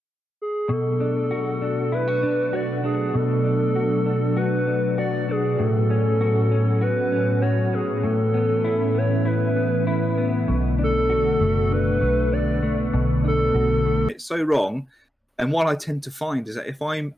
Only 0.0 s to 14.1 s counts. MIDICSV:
0, 0, Header, 1, 5, 480
1, 0, Start_track
1, 0, Key_signature, 2, "minor"
1, 0, Tempo, 612245
1, 542, Time_signature, 4, 2, 24, 8
1, 11045, End_track
2, 0, Start_track
2, 0, Title_t, "Soft synth lead"
2, 0, Program_c, 0, 80
2, 325, Note_on_c, 0, 68, 74
2, 566, Note_on_c, 0, 69, 87
2, 578, Note_off_c, 0, 68, 0
2, 1520, Note_on_c, 0, 71, 100
2, 1532, Note_off_c, 0, 69, 0
2, 1998, Note_on_c, 0, 74, 89
2, 2010, Note_off_c, 0, 71, 0
2, 2230, Note_off_c, 0, 74, 0
2, 2238, Note_on_c, 0, 68, 82
2, 2479, Note_on_c, 0, 69, 97
2, 2490, Note_off_c, 0, 68, 0
2, 3429, Note_on_c, 0, 71, 100
2, 3440, Note_off_c, 0, 69, 0
2, 3905, Note_off_c, 0, 71, 0
2, 3912, Note_on_c, 0, 74, 91
2, 4161, Note_on_c, 0, 68, 82
2, 4173, Note_off_c, 0, 74, 0
2, 4410, Note_on_c, 0, 69, 97
2, 4422, Note_off_c, 0, 68, 0
2, 5348, Note_on_c, 0, 71, 104
2, 5360, Note_off_c, 0, 69, 0
2, 5814, Note_on_c, 0, 73, 91
2, 5826, Note_off_c, 0, 71, 0
2, 6068, Note_on_c, 0, 68, 78
2, 6079, Note_off_c, 0, 73, 0
2, 6302, Note_off_c, 0, 68, 0
2, 6307, Note_on_c, 0, 69, 95
2, 7039, Note_on_c, 0, 73, 85
2, 7051, Note_off_c, 0, 69, 0
2, 7266, Note_on_c, 0, 71, 91
2, 7278, Note_off_c, 0, 73, 0
2, 7984, Note_off_c, 0, 71, 0
2, 8495, Note_on_c, 0, 69, 90
2, 9193, Note_on_c, 0, 71, 104
2, 9205, Note_off_c, 0, 69, 0
2, 9668, Note_on_c, 0, 74, 91
2, 9680, Note_off_c, 0, 71, 0
2, 10025, Note_off_c, 0, 74, 0
2, 10407, Note_on_c, 0, 69, 91
2, 11045, Note_off_c, 0, 69, 0
2, 11045, End_track
3, 0, Start_track
3, 0, Title_t, "Clean electric guitar"
3, 0, Program_c, 1, 27
3, 542, Note_on_c, 1, 47, 63
3, 787, Note_on_c, 1, 62, 48
3, 1026, Note_on_c, 1, 66, 51
3, 1258, Note_off_c, 1, 62, 0
3, 1268, Note_on_c, 1, 62, 48
3, 1504, Note_off_c, 1, 66, 0
3, 1507, Note_on_c, 1, 64, 52
3, 1628, Note_off_c, 1, 64, 0
3, 1628, Note_on_c, 1, 66, 47
3, 1737, Note_off_c, 1, 62, 0
3, 1747, Note_on_c, 1, 62, 50
3, 1975, Note_off_c, 1, 66, 0
3, 1984, Note_on_c, 1, 66, 58
3, 2216, Note_off_c, 1, 62, 0
3, 2225, Note_on_c, 1, 62, 46
3, 2453, Note_off_c, 1, 47, 0
3, 2463, Note_on_c, 1, 47, 71
3, 2689, Note_off_c, 1, 62, 0
3, 2698, Note_on_c, 1, 62, 52
3, 2941, Note_off_c, 1, 66, 0
3, 2944, Note_on_c, 1, 66, 52
3, 3173, Note_off_c, 1, 62, 0
3, 3182, Note_on_c, 1, 62, 47
3, 3420, Note_off_c, 1, 66, 0
3, 3423, Note_on_c, 1, 66, 54
3, 3653, Note_off_c, 1, 62, 0
3, 3663, Note_on_c, 1, 62, 51
3, 3901, Note_off_c, 1, 66, 0
3, 3904, Note_on_c, 1, 66, 57
3, 4133, Note_off_c, 1, 62, 0
3, 4143, Note_on_c, 1, 62, 49
3, 4379, Note_off_c, 1, 47, 0
3, 4382, Note_on_c, 1, 45, 73
3, 4430, Note_off_c, 1, 62, 0
3, 4627, Note_on_c, 1, 61, 48
3, 4863, Note_off_c, 1, 66, 0
3, 4866, Note_on_c, 1, 66, 54
3, 5102, Note_off_c, 1, 61, 0
3, 5105, Note_on_c, 1, 61, 48
3, 5337, Note_off_c, 1, 66, 0
3, 5340, Note_on_c, 1, 66, 60
3, 5579, Note_off_c, 1, 61, 0
3, 5582, Note_on_c, 1, 61, 53
3, 5816, Note_off_c, 1, 66, 0
3, 5820, Note_on_c, 1, 66, 57
3, 6057, Note_off_c, 1, 61, 0
3, 6061, Note_on_c, 1, 61, 49
3, 6291, Note_off_c, 1, 45, 0
3, 6300, Note_on_c, 1, 45, 69
3, 6535, Note_off_c, 1, 61, 0
3, 6539, Note_on_c, 1, 59, 53
3, 6773, Note_off_c, 1, 66, 0
3, 6776, Note_on_c, 1, 64, 55
3, 7010, Note_off_c, 1, 59, 0
3, 7013, Note_on_c, 1, 59, 52
3, 7245, Note_off_c, 1, 64, 0
3, 7254, Note_on_c, 1, 64, 57
3, 7494, Note_off_c, 1, 59, 0
3, 7497, Note_on_c, 1, 59, 51
3, 7728, Note_off_c, 1, 64, 0
3, 7737, Note_on_c, 1, 64, 56
3, 7975, Note_off_c, 1, 59, 0
3, 7978, Note_on_c, 1, 59, 51
3, 8213, Note_off_c, 1, 45, 0
3, 8216, Note_on_c, 1, 47, 68
3, 8268, Note_off_c, 1, 64, 0
3, 8451, Note_off_c, 1, 59, 0
3, 8454, Note_on_c, 1, 62, 53
3, 8699, Note_on_c, 1, 66, 62
3, 8940, Note_on_c, 1, 57, 51
3, 9169, Note_off_c, 1, 62, 0
3, 9179, Note_on_c, 1, 62, 56
3, 9412, Note_off_c, 1, 57, 0
3, 9415, Note_on_c, 1, 57, 51
3, 9648, Note_off_c, 1, 62, 0
3, 9657, Note_on_c, 1, 62, 51
3, 9894, Note_off_c, 1, 57, 0
3, 9897, Note_on_c, 1, 57, 52
3, 10130, Note_off_c, 1, 47, 0
3, 10140, Note_on_c, 1, 47, 74
3, 10372, Note_off_c, 1, 62, 0
3, 10381, Note_on_c, 1, 62, 58
3, 10616, Note_off_c, 1, 66, 0
3, 10619, Note_on_c, 1, 66, 55
3, 10858, Note_off_c, 1, 57, 0
3, 10861, Note_on_c, 1, 57, 53
3, 11045, Note_off_c, 1, 47, 0
3, 11045, Note_off_c, 1, 57, 0
3, 11045, Note_off_c, 1, 62, 0
3, 11045, Note_off_c, 1, 66, 0
3, 11045, End_track
4, 0, Start_track
4, 0, Title_t, "Analog synth pad"
4, 0, Program_c, 2, 89
4, 535, Note_on_c, 2, 47, 78
4, 538, Note_on_c, 2, 54, 74
4, 538, Note_on_c, 2, 62, 86
4, 540, Note_on_c, 2, 57, 71
4, 4347, Note_off_c, 2, 47, 0
4, 4349, Note_off_c, 2, 62, 0
4, 4350, Note_off_c, 2, 57, 0
4, 4381, Note_on_c, 2, 59, 66
4, 4385, Note_on_c, 2, 45, 80
4, 4387, Note_on_c, 2, 61, 87
4, 6269, Note_off_c, 2, 54, 0
4, 6302, Note_on_c, 2, 57, 71
4, 6306, Note_on_c, 2, 52, 76
4, 8190, Note_off_c, 2, 59, 0
4, 8192, Note_off_c, 2, 45, 0
4, 8193, Note_off_c, 2, 61, 0
4, 8203, Note_off_c, 2, 57, 0
4, 8205, Note_off_c, 2, 52, 0
4, 8229, Note_on_c, 2, 50, 76
4, 8234, Note_on_c, 2, 59, 94
4, 8235, Note_on_c, 2, 57, 73
4, 10127, Note_off_c, 2, 57, 0
4, 10136, Note_on_c, 2, 57, 76
4, 11045, Note_off_c, 2, 50, 0
4, 11045, Note_off_c, 2, 57, 0
4, 11045, Note_off_c, 2, 59, 0
4, 11045, End_track
5, 0, Start_track
5, 0, Title_t, "Fingered electric bass"
5, 0, Program_c, 3, 33
5, 8224, Note_on_c, 3, 35, 95
5, 8911, Note_off_c, 3, 35, 0
5, 8939, Note_on_c, 3, 30, 74
5, 9397, Note_off_c, 3, 30, 0
5, 9419, Note_on_c, 3, 35, 87
5, 10109, Note_off_c, 3, 35, 0
5, 10143, Note_on_c, 3, 35, 85
5, 10598, Note_off_c, 3, 35, 0
5, 10619, Note_on_c, 3, 35, 76
5, 11045, Note_off_c, 3, 35, 0
5, 11045, End_track
0, 0, End_of_file